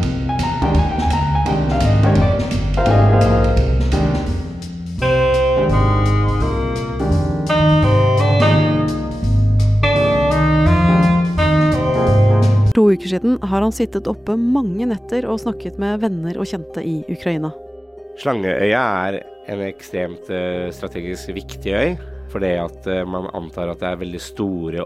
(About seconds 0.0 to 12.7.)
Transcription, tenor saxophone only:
X:1
M:4/4
L:1/8
Q:"Swing" 1/4=170
K:Fdor
V:1 name="Tenor saxophone"
z8 | z8 | z8 | z4 C4 |
A,4 B,3 z | z2 E2 C2 D E- | E2 z4 z D- | D2 E2 F3 z |
E2 C4- C z |]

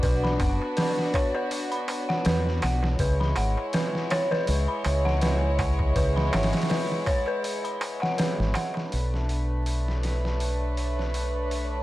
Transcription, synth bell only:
X:1
M:4/4
L:1/16
Q:"Swing 16ths" 1/4=81
K:Bdor
V:1 name="Synth bell"
B b f z B2 c B2 b z f B z f z | B b f z B2 c B2 b z f B z f z | B b f z B2 c B2 b z f B z f z | z16 |]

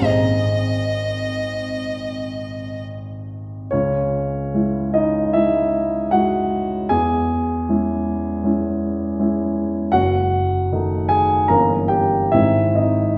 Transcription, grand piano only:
X:1
M:4/4
L:1/8
Q:1/4=75
K:C#m
V:1 name="Grand piano"
z8 | [Cc]3 [Dd] [Ee]2 [Ff]2 | [Gg]8 | [Ff]3 [Gg] [_B_b] [=G=g] [Ee] [Dd] |]
V:2 name="Grand piano" clef=bass
[G,,,^B,Gd]8 | C,,2 [G,E]2 G,2 [G,E]2 | E,,2 [G,CE]2 [G,CE]2 [G,CE]2 | F,,,2 [D,A,D]2 [=G,,,E,_B,_D]2 [^G,,,^D,G,^B,]2 |]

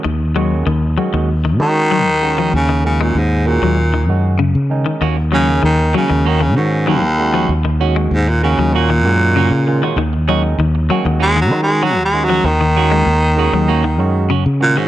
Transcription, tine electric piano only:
X:1
M:4/4
L:1/8
Q:1/4=97
K:Ebm
V:1 name="Tine electric piano"
z [E,A,DG] z [E,A,DG] z [E,A,DG] z [E,A,DG] | z [E,A,DG] z [E,A,DG] z [E,A,DG] z [E,A,DE] | z [E,A,DA] z [E,A,DG] z [E,A,DG] z [E,A,DG] | z [E,A,DG] z [E,A,DG] z [E,A,DG] z [E,A,DF] |
z [E,A,DE] z [E,A,DG] z [E,A,DG] z [E,A,DG] | z [E,A,DG] z [E,A,DA] z [E,A,DG] z [E,A,DG] |]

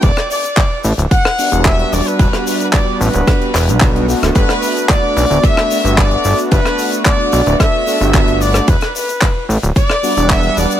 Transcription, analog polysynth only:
X:1
M:4/4
L:1/16
Q:1/4=111
K:Em
V:1 name="Analog polysynth"
z8 z2 [G,B,DF] [G,B,DF]4- [G,B,DF]- | [G,B,DF]8- [G,B,DF]2 z [G,B,DF]2 [G,B,DF] [A,B,DF]2- | [A,B,DF]8- [A,B,DF]2 [A,B,DF] [A,B,DF]4- [A,B,DF]- | [A,B,DF]8- [A,B,DF]2 [A,B,DF] [A,B,DF]4- [A,B,DF] |
z8 z2 [G,B,DF] [G,B,Df]4- [G,B,Df] |]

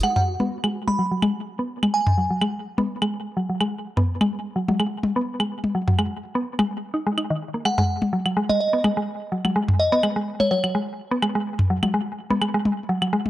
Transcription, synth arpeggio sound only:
X:1
M:4/4
L:1/16
Q:"Swing 16ths" 1/4=126
K:G#m
V:1 name="Synth arpeggio sound" clef=bass
G, z2 B, z G, z2 F, F, G, z2 B, z G, | z2 F, F, G, z2 B, z G, z2 F, F, G, z | z B, z G, z2 F, F, G, z2 B, z G, z2 | F, F, G, z2 B, z G, z2 D G, D D, z A, |
G, G, z2 F, F, G, z2 B, G, G, z2 F, F, | G, z2 B, G, G, z2 F, F, G, z2 B, G, G, | z2 F, F, G, z2 B, G, G, z2 F, F, G, z |]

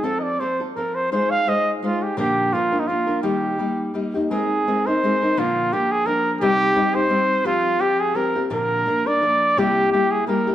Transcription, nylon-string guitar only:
X:1
M:3/4
L:1/8
Q:"Swing" 1/4=171
K:Ablyd
V:1 name="Nylon-string guitar"
[F,CF=A]2 [F,CFA] [CFA] [F,CFA]2 | [A,EFc]2 [A,EFc]2 [A,EFc]2 | [B,,D,F,B,DB]2 [F,B,DB] [F,B,DB] [F,B,DB] [F,B,DB] | [E,G,B,EG]2 [G,B,EG]2 [G,B,EG] [B,EG] |
[A,CEB]2 [A,CEB] [CEB] [A,CEB] [CEB] | [B,,D,F,B,DB]2 [F,B,DB]2 [F,B,DB]2 | [C,G,CEG]2 [G,CEG] [CEG] [G,CEG]2 | [F,CFG]2 [F,CFG]2 [F,CFG] [CFG] |
[B,,D,F,B,DB]2 [F,B,DB] [F,B,DB] [F,B,DB]2 | [C,G,B,=EG]2 [G,B,EG]2 [G,B,EG] [B,EG] |]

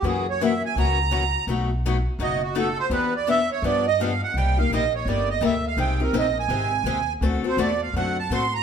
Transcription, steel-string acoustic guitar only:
X:1
M:4/4
L:1/16
Q:"Swing" 1/4=167
K:G
V:1 name="Steel-string acoustic guitar"
[^C,E,^A,^CF]2 z2 [C,E,A,CF] z3 [C,E,A,CF]2 z2 [C,E,A,CF] z3 | [B,,F,A,^DF]2 z2 [B,,F,A,DF] z3 [B,,F,A,DF]2 z2 [B,,F,A,DF] z3 | [E,B,DG]2 z2 [E,B,DG] z3 [D,=F,B,DG]2 z2 [D,F,B,DG] z3 | [K:Cm] [C,G,B,EG]2 [B,EG]2 [C,G,B,EG] z3 [C,G,B,EG]2 z2 [C,G,B,EG] z3 |
[C,A,CEG]2 [CEG]2 [C,A,CEG] z3 [C,A,CEG]2 z2 [C,A,CEG] z3 | [D,=A,C^F=A]2 [CFA]2 [D,A,CFA] z3 [D,A,CFA]2 z2 [D,A,CFA] z3 |]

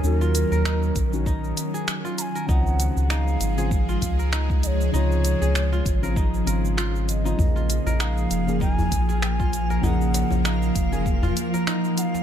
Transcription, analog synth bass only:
X:1
M:4/4
L:1/16
Q:"Swing 16ths" 1/4=98
K:Db
V:1 name="Analog synth bass" clef=bass
E,,3 E,,3 B,,,4 z6 | D,,3 D,,3 A,,,4 D,,6 | D,,3 D,,3 A,,,4 A,,,6 | B,,,3 B,,,3 F,,,4 B,,,6 |
B,,,3 B,,,3 F,,,4 z6 |]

